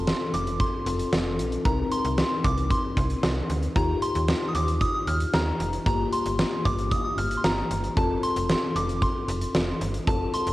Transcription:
Already playing: fm bass F1, tine electric piano C4 F4 A4, synth bell C6
0.07 snare, closed hi-hat
0.34 fm bass F1, synth bell D6, closed hi-hat
0.47 closed hi-hat
0.60 synth bell C6, kick, closed hi-hat
0.86 fm bass F1, tine electric piano C4 F4 A4, closed hi-hat
0.99 closed hi-hat
1.13 fm bass F1, snare, closed hi-hat
1.39 fm bass A#1, closed hi-hat
1.52 closed hi-hat
1.65 fm bass C2, tine electric piano C4 D#4 A#4, synth bell A#5, kick, closed hi-hat
1.92 synth bell C6, closed hi-hat
2.05 fm bass C2, closed hi-hat
2.18 snare, closed hi-hat
2.44 fm bass C2, synth bell D6, kick, closed hi-hat
2.58 closed hi-hat
2.70 synth bell C6, kick, closed hi-hat
2.97 fm bass C2, kick, closed hi-hat
3.10 closed hi-hat
3.23 fm bass C2, snare, closed hi-hat
3.50 fm bass D2, closed hi-hat
3.63 closed hi-hat
3.76 fm bass D#2, tine electric piano D#4 F4 G4, synth bell A#5, kick, closed hi-hat
4.02 synth bell C6, closed hi-hat
4.15 fm bass D#2, closed hi-hat
4.28 snare, closed hi-hat
4.48 synth bell D#6
4.55 fm bass D#2, synth bell D6, closed hi-hat
4.68 closed hi-hat
4.81 synth bell D#6, kick, closed hi-hat
4.94 synth bell D#6
5.07 fm bass D#2, synth bell F6, closed hi-hat
5.20 closed hi-hat
5.34 fm bass D#2, synth bell A#5, snare, closed hi-hat
5.60 fm bass F1, closed hi-hat
5.73 closed hi-hat
5.86 fm bass G1, tine electric piano A#3 F4 G4, synth bell A#5, kick, closed hi-hat
6.13 synth bell C6, closed hi-hat
6.26 fm bass G1, closed hi-hat
6.39 snare, closed hi-hat
6.65 fm bass G1, synth bell D6, kick, closed hi-hat
6.79 closed hi-hat
6.91 synth bell D#6, kick, closed hi-hat
7.05 synth bell D#6
7.18 fm bass G1, synth bell F6, closed hi-hat
7.31 closed hi-hat
7.37 synth bell C6
7.44 fm bass G1, synth bell A#5, snare, closed hi-hat
7.71 fm bass G1, closed hi-hat
7.84 closed hi-hat
7.97 fm bass F1, tine electric piano C4 F4 A4, synth bell A5, kick, closed hi-hat
8.23 synth bell C6, closed hi-hat
8.36 fm bass F1, closed hi-hat
8.49 snare, closed hi-hat
8.76 fm bass F1, synth bell D6, closed hi-hat
8.89 closed hi-hat
9.02 synth bell C6, kick, closed hi-hat
9.28 fm bass F1, closed hi-hat
9.41 closed hi-hat
9.55 fm bass F1, snare, closed hi-hat
9.81 fm bass G1, closed hi-hat
9.94 closed hi-hat
10.07 fm bass F1, tine electric piano C4 F4 A4, synth bell A5, kick, closed hi-hat
10.34 synth bell C6, closed hi-hat
10.47 fm bass F1, closed hi-hat

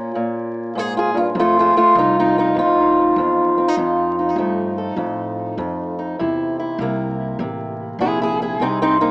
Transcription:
Already playing: steel-string acoustic guitar A#2 C#4
0.15 steel-string acoustic guitar A#2
0.75 steel-string acoustic guitar G#2 G#4
0.97 steel-string acoustic guitar F4 G#4
1.14 steel-string acoustic guitar G2 F4
1.35 steel-string acoustic guitar F2, upright bass F2
1.40 steel-string acoustic guitar A3 F4
1.59 steel-string acoustic guitar A3 F4
1.76 steel-string acoustic guitar A3 F4, muted upright bass stroke
1.95 upright bass C2, steel-string acoustic guitar F2 D#4
1.99 steel-string acoustic guitar C4
2.19 steel-string acoustic guitar C4 D#4
2.38 steel-string acoustic guitar C4 D#4
2.54 upright bass D2, steel-string acoustic guitar F2
2.59 steel-string acoustic guitar F4
3.16 upright bass E2, steel-string acoustic guitar F2
3.57 steel-string acoustic guitar C4, muted upright bass stroke
3.68 steel-string acoustic guitar D#4
3.77 upright bass F2, steel-string acoustic guitar F2 D#4
4.19 steel-string acoustic guitar D#4
4.36 steel-string acoustic guitar F2 A3, upright bass G2
4.78 steel-string acoustic guitar A4
4.96 steel-string acoustic guitar F2, upright bass A2
5.58 upright bass F2, steel-string acoustic guitar F2
5.99 steel-string acoustic guitar D#4
6.19 upright bass E2, steel-string acoustic guitar C3 E4
6.60 steel-string acoustic guitar E4
6.79 upright bass C2, steel-string acoustic guitar C3 A#3
7.39 upright bass A1, steel-string acoustic guitar C3
7.99 upright bass A#1, steel-string acoustic guitar C3 E4 G#4
8.22 steel-string acoustic guitar E4 G#4
8.42 steel-string acoustic guitar E4 G#4
8.60 upright bass C2, steel-string acoustic guitar C3 C4 D#4
8.82 steel-string acoustic guitar C4 D#4
9.01 steel-string acoustic guitar A#3 C4 D#4

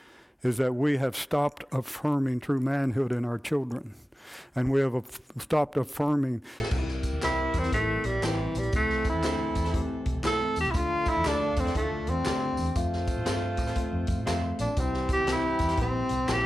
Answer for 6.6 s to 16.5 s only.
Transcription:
Already playing: saxophone section E3 C4 A4
6.63 snare
6.71 fingered electric bass C2, saxophone section G3 E4 A#4, tine electric piano G3 C4 D#4, kick, crash, tambourine
6.78 tine electric piano E4
6.88 snare
7.03 kick, closed hi-hat, tambourine
7.13 fingered electric bass D2
7.21 fingered electric bass C2, tine electric piano G3 C4 E4, clean electric guitar C4 E4 G4 C5, tenor saxophone E4, snare, clap, closed hi-hat, tambourine
7.54 fingered electric bass E2, kick, closed hi-hat, tambourine
7.58 tenor saxophone C4
7.62 clean electric guitar C4 E4 G4 C5, snare, closed hi-hat
7.72 fingered electric bass A1, tine electric piano G3 C4 D#4, tenor saxophone A3, kick, closed hi-hat, tambourine
7.79 tine electric piano E4
8.04 fingered electric bass A#1, tenor saxophone G3, closed hi-hat
8.22 fingered electric bass A1, tenor saxophone E3, tine electric piano G3 C4 D#4, clean electric guitar C4 E4 G4 C5, snare, clap, closed hi-hat, tambourine
8.29 tine electric piano E4
8.55 fingered electric bass A#1, tenor saxophone G3, closed hi-hat, tambourine
8.63 closed hi-hat
8.72 fingered electric bass C2, saxophone section E3 C4 A4, tine electric piano A3 C4 E4, tenor saxophone A3, kick, closed hi-hat, tambourine
8.90 snare
9.04 kick, closed hi-hat, tambourine
9.09 tenor saxophone E4
9.14 fingered electric bass E2
9.23 fingered electric bass D2, tine electric piano A3 C4 D4, clean electric guitar C4 E4 A4 C5, snare, clap, closed hi-hat, tambourine
9.55 fingered electric bass E2, kick, closed hi-hat, tambourine
9.64 clean electric guitar C4 E4 A4 C5, snare, closed hi-hat
9.73 tine electric piano A3 C4 G4, kick, closed hi-hat
10.06 fingered electric bass C2, kick, closed hi-hat
10.15 fingered electric bass C2
10.23 tine electric piano A3 C4 E4, clean electric guitar C4 E4 A4 C5, tenor saxophone A4, snare, clap, closed hi-hat, tambourine
10.56 fingered electric bass E2, closed hi-hat, tambourine
10.61 tenor saxophone G4
10.65 fingered electric bass C2, closed hi-hat
10.71 fingered electric bass D2, saxophone section F3 D4 A4, tine electric piano A3 D4 F4, tenor saxophone E4, kick, closed hi-hat, tambourine
10.77 tenor saxophone F4
11.06 tenor saxophone E4, kick, closed hi-hat, tambourine
11.17 fingered electric bass E2
11.24 fingered electric bass D2, tine electric piano A3 D4 F4, clean electric guitar D4 F4 A4 D5, tenor saxophone D4, snare, clap, closed hi-hat, tambourine
11.56 fingered electric bass F2, tenor saxophone C4, kick, closed hi-hat, tambourine
11.65 clean electric guitar D4 F4 A4 D5, snare, closed hi-hat
11.75 fingered electric bass D2, tine electric piano A3 D4 E4, tenor saxophone A3, kick, closed hi-hat, tambourine
11.82 tine electric piano F4
12.07 fingered electric bass E2, tenor saxophone C4, closed hi-hat
12.24 fingered electric bass D2, tine electric piano A3 D4 G4, clean electric guitar D4 F4 A4 D5, snare, clap, closed hi-hat, tambourine
12.57 fingered electric bass E2, open hi-hat, tambourine
12.66 closed hi-hat
12.75 fingered electric bass F2, tine electric piano A3 C4 F4, saxophone section A3 F4 C5, kick, closed hi-hat, tambourine
12.93 snare
13.07 kick, closed hi-hat, tambourine
13.17 fingered electric bass A2
13.25 fingered electric bass G2, tine electric piano A3 C4 F4, clean electric guitar C4 F4 A4 C5, snare, clap, closed hi-hat, tambourine
13.57 fingered electric bass A2, kick, closed hi-hat, tambourine
13.67 clean electric guitar C4 F4 A4 C5, snare, closed hi-hat
13.76 tine electric piano A3 C4 F4, kick, closed hi-hat, tambourine
13.93 fingered electric bass F2
14.07 fingered electric bass F2, kick, closed hi-hat, tambourine
14.18 fingered electric bass A2
14.26 fingered electric bass F2, tine electric piano A3 C4 F4, clean electric guitar C4 F4 A4 C5, snare, clap, closed hi-hat, tambourine
14.59 fingered electric bass A#1, tenor saxophone D4, closed hi-hat, tambourine
14.77 fingered electric bass C2, saxophone section E3 C4 G4, tine electric piano G3 C4 E4, tenor saxophone C4, kick, closed hi-hat, tambourine
14.94 snare
15.09 tenor saxophone G4, kick, closed hi-hat, tambourine
15.19 fingered electric bass D2
15.27 fingered electric bass C2, tine electric piano G3 C4 G4, clean electric guitar C4 E4 G4 C5, snare, clap, closed hi-hat, tambourine
15.32 tenor saxophone E4
15.59 fingered electric bass E2, kick, closed hi-hat, tambourine
15.69 clean electric guitar C4 E4 G4 C5, snare, closed hi-hat
15.77 fingered electric bass A#1, tine electric piano G3 C4 E4, kick, closed hi-hat
15.82 tenor saxophone C4
16.09 fingered electric bass C2, closed hi-hat, tambourine
16.27 fingered electric bass A#1, tine electric piano G3 C4 E4, clean electric guitar C4 E4 G4 C5, snare, clap, closed hi-hat, tambourine
16.33 tenor saxophone G4

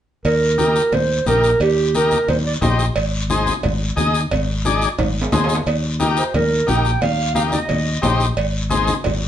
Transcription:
0.25 fingered electric bass D#2, clarinet A#4, cowbell, long guiro
0.58 transistor combo organ D#4 G4 A#4, clarinet A#4, high conga, short guiro
0.76 short guiro
0.92 fingered electric bass D#2, clarinet C5, cowbell, low conga, long guiro
1.26 fingered electric bass A#1, transistor combo organ D#4 G4 A#4, clarinet A#4, high conga, short guiro
1.44 short guiro
1.60 fingered electric bass D#2, clarinet G4, cowbell, long guiro
1.95 transistor combo organ D#4 G4 A#4, clarinet A#4, high conga, short guiro
2.11 high conga, short guiro
2.28 fingered electric bass D#2, clarinet C5, cowbell, low conga, long guiro
2.47 clarinet D5
2.61 fingered electric bass A#1, transistor combo organ D#4 G4 C5, clarinet D#5, high conga, low conga, low timbale, short guiro
2.79 short guiro
2.96 fingered electric bass G#1, cowbell, long guiro
3.29 transistor combo organ D#4 G#4 C5, high conga, short guiro
3.46 high conga, short guiro
3.63 fingered electric bass G#1, cowbell, low conga, long guiro
3.96 fingered electric bass D#2, transistor combo organ D#4 G#4 D#5, high conga, short guiro
4.15 short guiro
4.31 fingered electric bass G#1, cowbell, low conga, long guiro
4.65 transistor combo organ D#4 G#4 D5, high conga, short guiro
4.82 short guiro
4.98 fingered electric bass G#1, cowbell, low conga, high timbale, long guiro
5.22 low timbale
5.32 fingered electric bass D#2, transistor combo organ D#4 G#4 C5, high conga, low conga, low timbale, short guiro
5.44 low timbale
5.49 short guiro
5.55 low timbale
5.66 fingered electric bass D#2, cowbell, long guiro
6.00 transistor combo organ D#4 G4 A#4, high conga, short guiro
6.17 clarinet C5, short guiro
6.34 fingered electric bass D#2, clarinet A#4, cowbell, low conga, long guiro
6.67 fingered electric bass A#1, transistor combo organ D#4 G4 A#4, clarinet G5, high conga, short guiro
6.85 short guiro
7.01 fingered electric bass D#2, clarinet F5, cowbell, low conga, long guiro
7.35 transistor combo organ D#4 G4 A#4, clarinet F5, high conga, short guiro
7.52 clarinet D#5, high conga, short guiro
7.69 fingered electric bass D#2, cowbell, low conga, long guiro
8.02 fingered electric bass A#1, transistor combo organ D#4 G4 C5, high conga, low timbale, short guiro
8.20 short guiro
8.37 fingered electric bass G#1, cowbell, long guiro
8.70 transistor combo organ D#4 G#4 C5, high conga, short guiro
8.88 high conga, short guiro
9.04 fingered electric bass G#1, cowbell, low conga, long guiro

